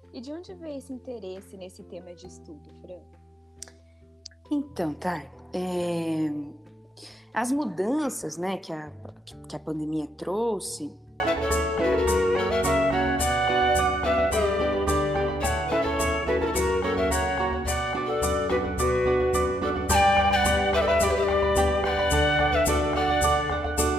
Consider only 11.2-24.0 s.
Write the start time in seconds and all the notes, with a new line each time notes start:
Already playing: A2
11.23 A3 C#4 E4 A4 E5 A5, bombo rim
11.27 B4
11.36 E4 A4 A5, bombo low
11.41 A4 C#5
11.50 E2 E4 A4 C#5 E5 A5, bombo low, shaker
11.78 A3 C#4 E4 A4 B4 E5 A5, bombo rim, bombo low
11.83 F#4
11.91 E4 A4 A#4 A5, bombo low
11.98 F#4
12.05 F#2 A#4 C#5 F#5, bombo low, shaker
12.35 A#3 C#4 F#4 A4 A#4 C#5 F#5, bombo rim
12.49 A#4 C#5 E5 F#5, bombo low
12.63 C#3 A#4 C#5 E5 F#5, bombo low, shaker
12.90 A#3 C#4 F#4 A#4 C#5 F#5, bombo rim, bombo low
13.05 C#5 F#5, bombo low
13.18 B2 B4 D5 F#5, bombo low, shaker
13.48 B3 D4 F#4 B4 D5 F#5, bombo rim
13.61 D5 F#5, bombo low
13.75 F#2 B4 D5, bombo low, shaker
13.79 F#5
14.03 B3 D4 F#4 B4 D5 E5 F#5, bombo rim, bombo low
14.18 D5 F#5, bombo low
14.31 G2 G4 B4 D5 G5 B5, bombo low, shaker
14.59 B3 D4 G4 B4 D5 G5 B5, bombo low
14.72 B4 D5 B5, bombo low
14.87 D3 G4 B4 D5 G5 B5, bombo low, shaker
15.14 B3 D4 G4 B4 D5 G5 B5, bombo rim, bombo low
15.28 B4 D5 B5, bombo low
15.41 A2 E4 A4 C#5 E5 G5 A5, bombo low, shaker
15.47 F#5
15.68 A3 E4 B4 E5
15.72 C#4 E4 A4 A5, bombo rim
15.81 A4 C#5 A5, bombo low
15.86 E4
15.99 E2 E4 A4 C#5 E5 A5, bombo low, shaker
16.26 A3 C#4 E4 F#4 A4 B4 E5 A5, bombo low
16.40 E4 F#4 A4 A#4 A5, bombo low
16.46 E4 A4
16.53 F#2 F#4 A#4 B4 C#5 F#5, bombo low, shaker
16.60 A#4
16.82 A#3 C#4 F#4 A4 A#4 C#5 F#5, bombo rim
16.96 A#4 C#5 E5 F#5, bombo low
17.10 C#3 A#4 C#5 F#5, bombo low, shaker
17.38 A#3 C#4 F#4 A#4 C#5 F#5, bombo rim, bombo low
17.51 C#5 F#5, bombo low
17.65 B2 B4 D5 F#5, bombo low, shaker
17.93 B3 D4 F#4 B4 D5 F#5, bombo rim
18.06 A4 D5 F#5
18.12 D5
18.21 F#2 B4 D5 F#5, bombo low, shaker
18.49 B3 D4 F#4 B4 D5 F#5, bombo rim, bombo low
18.64 D5 F#5, bombo low
18.77 B2 F#4 B4 D5 F#5, bombo low, shaker
19.05 B3 D4 F#4 B4 D5 F#5, bombo low
19.20 D5 F#5, bombo low
19.33 F#2 B4 D5 F#5, bombo low, shaker
19.61 B3 D4 F#4 A4 B4 D5 F#5, bombo low
19.75 D5 F#5, bombo low
19.89 G2 G4 B4 D5 G5 A5 B5, bombo low, shaker
19.95 G5
20.17 B4 D5 G5 B5, bombo rim, bombo low
20.31 B4 D5 G5 B5, bombo low
20.36 F#5
20.45 B3 D4 G4 B4 D5 G5 B5, bombo low, shaker
20.72 B4 D5 E5 G5 B5, bombo rim, bombo low
20.81 A4 D5
20.86 B4 D5 E5 B5, bombo low
21.00 G2 G4 B4 D5 G5 B5, bombo low, shaker
21.10 G4 B4
21.16 G4 E5
21.23 D5
21.28 B4 D5 G5 B5, bombo rim, bombo low
21.42 B4 D5 B5, bombo low
21.56 B3 D4 G4 B4 D5 G5 B5, bombo low, shaker
21.84 B4 D5 G5 B5, bombo rim, bombo low
21.89 F#5
21.98 B4 D5 B5, bombo low
22.11 D3 A4 D5 F#5, bombo low, shaker
22.39 A4 D5 F#5, bombo rim, bombo low
22.52 B4 E5 F#5, bombo low
22.56 D5
22.66 A3 D4 F#4 A4 D5 F#5, bombo low, shaker
22.93 A4 D5 F#5, bombo rim, bombo low
23.08 D5 F#5, bombo low
23.22 D3 A4 D5 F#5, bombo low, shaker
23.50 A4 D5 F#5, bombo rim, bombo low
23.64 D5 F#5, bombo low
23.78 A3 D4 F#4 A4 D5 F#5, bombo low, shaker